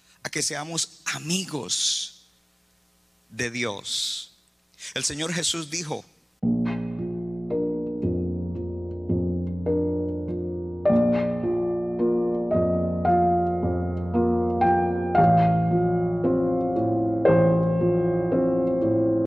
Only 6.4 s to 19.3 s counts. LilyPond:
<<
  \new Staff \with { instrumentName = "Felt piano" } { \time 4/4 \key bes \major \tempo 4 = 57 r1 | d''4. ees''8 f''4. g''8 | f''2 c''2 | }
  \new Staff \with { instrumentName = "Felt piano" } { \clef bass \time 4/4 \key bes \major bes,,8 f8 <d' bes'>8 f,8 f8 f,8 <d' bes'>8 f8 | bes,,8 f8 <bes f'>8 f,8 f8 f,8 <bes f'>8 f8 | a,,8 f8 <c' f'>8 a,8 a,,8 f8 <c' f'>8 a,8 | }
>>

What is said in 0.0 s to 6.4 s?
a que seamos amigos de Dios. El Señor Jesús dijo,